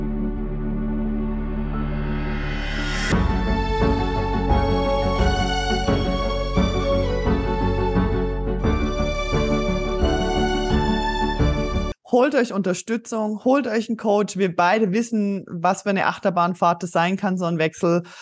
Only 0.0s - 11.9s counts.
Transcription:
Already playing: D1 D2 D4 F#4 F#5 F#6
0.03 D4
0.19 F#3
0.36 D1 D2 D3 D4 F#4, reverse cymbal
0.71 F#3
0.88 D4
1.05 D3
1.40 A3
1.57 A3
1.73 D3 E6
1.92 D4
2.09 A3
2.26 F#3
2.43 D3
2.78 D4
2.95 F#3
3.11 F#1 F#2 C#3 F#3 A3 C#4 A4 A5, taiko, impact
3.29 F#2 A3 F#4
3.46 F#1 F#2 F#3 A3 C#4
3.81 F#1 F#2 C#3 F#3 A3, taiko
3.99 F#2 A3 F#4
4.16 F#1 F#2 F#3 A3 C#4
4.33 F#2 A3 F#4
4.50 F#1 F#2 C#3 F#3 A3 C#5 G#5 C#6, taiko
4.67 F#2 A3 F#4
4.85 F#1 F#2 F#3 C#4
5.02 F#2 A3 F#4
5.18 F#1 F#2 C#3 F#3 A3 F#5 F#6, taiko
5.35 F#2 A3 F#4
5.69 F#2 A3 F#4
5.87 F#1 F#2 C#3 F#3 A3 C#4 A4 C#5 C#6, taiko
6.05 F#2 A3 F#4
6.22 F#1 F#2 F#3 A3 C#4
6.57 F#1 F#2 C#3 F#3 A3 D5 D6, taiko
6.74 F#2 A3 F#4
6.81 C#5 C#6
6.92 F#1 F#2 F#3 A3 C#4
7.03 B4 B5
7.09 F#2 A3 F#4
7.25 F#1 F#2 C#3 F#3 A3 A4 A5, taiko
7.43 F#2 A3 F#4
7.61 F#1 F#2 F#3 C#4
7.78 F#2 A3 F#4
7.95 F#1 F#2 C#3 F#3 A3, taiko
8.12 F#2 A3 F#4
8.46 F#2 A3 F#4
8.63 D1 D2 D3 A3 D4 F#4 D5 D6, taiko
8.81 D2 A3 D4 F#4
8.98 D2 F#3 D4
9.32 D2 D3 A3, taiko
9.50 D2 A3 D4 F#4
9.67 D2 F#3 D4
9.84 D2 A3 D4 F#4
10.01 D2 D3 A3 E4 E5 F#5 F#6, taiko
10.18 D2 F#3 A3 F#4
10.35 D2 F#3 A3 D4
10.53 D2 A3 D4 F#4
10.70 D2 D3 A3 A5 A6, taiko
10.87 D2 F#3 A3 F#4
11.22 D2 A3 D4 F#4
11.39 D1 D2 D3 A3 D4 F#4 D5 D6, taiko
11.56 D2 A3 D4 F#4
11.73 D2 F#3 D4

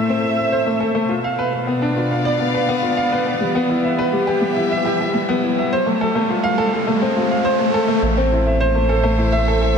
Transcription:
Already playing: A2 A3 E4 A4 C5 E5, riser
0.09 C4
0.24 E4
0.38 E5
0.52 C5
0.66 A3
0.80 A4
0.95 A3
1.09 B2 F4
1.24 F5
1.39 B4
1.53 B3 B4
1.61 D5
1.67 B3
1.82 D4
1.96 F4
2.11 F5
2.25 D5
2.40 B3
2.54 B4
2.69 B3
2.83 F4
2.97 F5
3.12 B4
3.27 B4
3.40 E3 G3
3.55 B3
3.69 E4
3.77 G4
3.84 E5
3.99 B4
4.13 G3
4.19 E5
4.27 G4
4.41 G3
4.56 E4
4.71 E5
4.85 G4
5.00 G4
5.14 G3
5.29 B3
5.43 E4
5.58 E5
5.73 C5
5.86 A3
6.01 A4
6.15 A3
6.30 F4
6.44 F5
6.58 A4
6.73 A4
6.87 A3
7.02 C4
7.16 F4
7.31 F5
7.45 C5
7.59 A3
7.74 A4
7.88 A3
8.02 A1 A2 A3
8.17 C4
8.32 E4
8.45 A3 E5
8.60 C5
8.67 C5
8.75 A3
8.89 A4
9.03 A3 E5
9.18 E4
9.32 E5
9.48 A4
9.62 A4

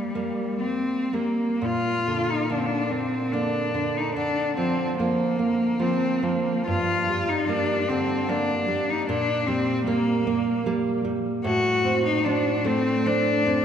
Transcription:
Already playing: G3 A#3
0.15 G3 A#3
0.60 C4
1.13 G3 A#3
1.62 A#2 F4
2.07 D3
2.30 D#4
2.50 D3 A#3 D4
2.59 C4
2.65 D4
2.90 A#3 C4
3.32 D3 A#3 D4
3.74 D3
3.97 D#4
4.15 D3 D4
4.56 F3 C4
4.99 F3 A#3
5.39 A#3
5.79 F3 A#3 C4
6.23 F3 A#3
6.66 G2 F4
7.09 G3
7.29 D#4
7.48 G3 A#3 D4
7.88 D3 C4
8.28 G3 A#3 D4
8.68 G3
8.89 D#4
9.08 A#2 D4
9.47 G3 C4
9.87 G3 A#3
10.27 A#3
10.66 G3 A#3
11.05 G3
11.44 A2 F#4
11.84 C4
12.05 D#4
12.24 C4 D4
12.65 A3 C4
13.06 C4 D4
13.47 C4

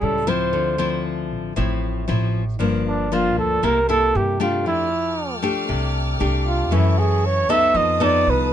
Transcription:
Already playing: A2 G3 C#4 E4
0.01 C#2 A4
0.27 F3 C4 E4 C5
0.53 D2 D3
0.78 F3 C4 E4
1.31 A1
1.56 A1 A2 F3 C4 E4
2.08 A1 F3 C4 E4
2.59 G1 G2 F3 A#3 D4
2.88 D4
3.12 F3 A#3 D4 F4
3.37 D2 A4
3.63 C2 C3 A#3 E4 A4 A#4
3.89 A#3 E4 A4
4.15 G2 G4
4.40 A3 D4 F4 G4
4.66 F2 F3 E4 A4 G5 D6 F6
5.42 C2 A3 D4 G4
5.69 C2 C3
6.20 C2 A3 D4 G4
6.47 F4
6.71 F#2 E3 A3 C#4 E4 E5 F#5 C#6
6.99 G#4
7.26 C#5
7.49 C#2 B3 D#4 A4 E5
7.74 F2 F3 B4 D#5 F5 A5 D#6
8.00 B3 D#4 A4 D5
8.27 C2 B4

